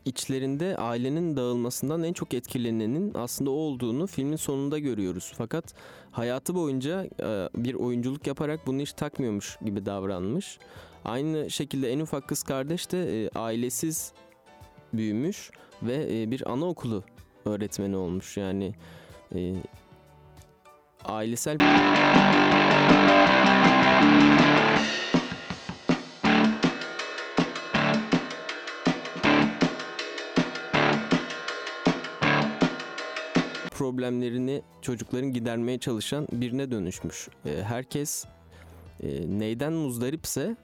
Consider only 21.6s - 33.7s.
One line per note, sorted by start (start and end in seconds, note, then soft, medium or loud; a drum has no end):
21.60 21.75 D2 medium
21.60 21.76 A2 loud
21.60 21.75 D3 loud
21.68 snare soft
21.76 21.93 G2 medium
21.76 21.94 D3 loud
21.76 21.94 G3 loud
21.76 kick loud
21.76 ride loud
21.94 22.11 G2 medium
21.94 22.12 D3 loud
21.94 22.13 G3 loud
21.94 ride medium
22.12 22.30 G2 loud
22.12 22.31 D3 loud
22.12 22.32 G3 loud
22.12 snare loud
22.12 ride medium
22.32 22.50 G2 medium
22.32 22.50 D3 medium
22.32 22.51 G3 loud
22.32 ride medium
22.51 22.70 G2 medium
22.51 22.70 D3 loud
22.51 22.71 G3 loud
22.51 kick loud
22.51 ride loud
22.71 22.87 G2 medium
22.71 22.88 D3 loud
22.71 22.88 G3 medium
22.71 ride medium
22.88 23.06 G2 medium
22.88 23.06 D3 loud
22.88 23.07 G3 loud
22.88 snare loud
22.88 ride medium
23.07 23.25 G2 medium
23.07 23.25 D3 loud
23.07 23.25 G3 loud
23.07 ride medium
23.25 23.42 C3 medium
23.25 23.43 G3 loud
23.25 23.44 C4 loud
23.25 kick loud
23.25 ride loud
23.43 23.61 C3 medium
23.43 23.62 G3 loud
23.43 23.63 C4 loud
23.43 ride medium
23.62 23.80 C3 loud
23.62 23.80 G3 loud
23.62 23.81 C4 loud
23.62 snare loud
23.62 ride loud
23.81 23.99 C3 medium
23.81 24.00 G3 medium
23.81 24.00 C4 medium
23.81 kick medium
23.81 ride medium
23.92 kick medium
23.99 24.17 D2 medium
23.99 24.18 A2 medium
23.99 24.19 D3 loud
23.99 kick medium
23.99 ride loud
24.18 24.35 D2 medium
24.18 24.36 A2 loud
24.18 24.36 D3 medium
24.18 ride medium
24.31 snare soft
24.36 24.54 D2 medium
24.36 24.56 A2 medium
24.36 24.56 D3 loud
24.36 snare loud
24.36 ride loud
24.56 24.74 D2 loud
24.56 24.74 A2 loud
24.56 24.75 D3 medium
24.56 ride medium
24.68 snare soft
24.76 kick loud
24.76 crash loud
25.13 snare loud
25.13 open hi-hat medium
25.32 kick medium
25.50 kick medium
25.50 open hi-hat soft
25.69 kick medium
25.88 snare loud
25.88 open hi-hat soft
26.24 26.39 D2 medium
26.24 26.40 A2 loud
26.24 26.40 D3 medium
26.24 kick loud
26.24 ride medium
26.44 ride medium
26.63 snare loud
26.63 ride loud
26.81 ride medium
26.99 ride medium
27.18 ride medium
27.37 snare loud
27.37 ride medium
27.55 ride medium
27.74 27.89 D2 medium
27.74 27.90 A2 medium
27.74 27.90 D3 medium
27.74 kick loud
27.74 ride loud
27.94 ride medium
28.12 snare loud
28.12 ride medium
28.30 ride medium
28.49 ride medium
28.67 ride medium
28.85 snare loud
28.85 ride medium
29.05 ride medium
29.15 snare soft
29.23 29.39 D2 medium
29.23 29.40 A2 medium
29.23 29.40 D3 medium
29.23 kick loud
29.23 ride medium
29.42 ride medium
29.61 snare loud
29.61 ride loud
29.79 ride medium
29.99 ride medium
30.18 ride medium
30.36 snare loud
30.36 ride medium
30.55 ride medium
30.74 30.89 D2 medium
30.74 30.89 A2 medium
30.74 30.89 D3 medium
30.74 kick loud
30.74 ride medium
30.93 ride medium
31.11 snare loud
31.11 ride medium
31.30 ride medium
31.48 ride medium
31.67 ride medium
31.85 snare loud
31.85 ride medium
32.04 ride medium
32.22 32.38 D2 medium
32.22 32.38 A2 medium
32.22 32.38 D3 medium
32.22 kick loud
32.22 ride medium
32.42 ride medium
32.61 snare loud
32.61 ride medium
32.80 ride medium
32.98 ride medium
33.16 ride medium
33.35 snare loud
33.35 ride medium
33.55 ride medium
33.65 snare soft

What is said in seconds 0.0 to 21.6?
içlerinde ailenin dağılmasından en çok etkilenenin aslında o olduğunu filmin sonunda görüyoruz. Fakat hayatı boyunca e, bir oyunculuk yaparak bunu hiç takmıyormuş gibi davranmış. Aynı şekilde en ufak kız kardeş de e, ailesiz büyümüş ve e, bir anaokulu öğretmeni olmuş. Yani e, ailesel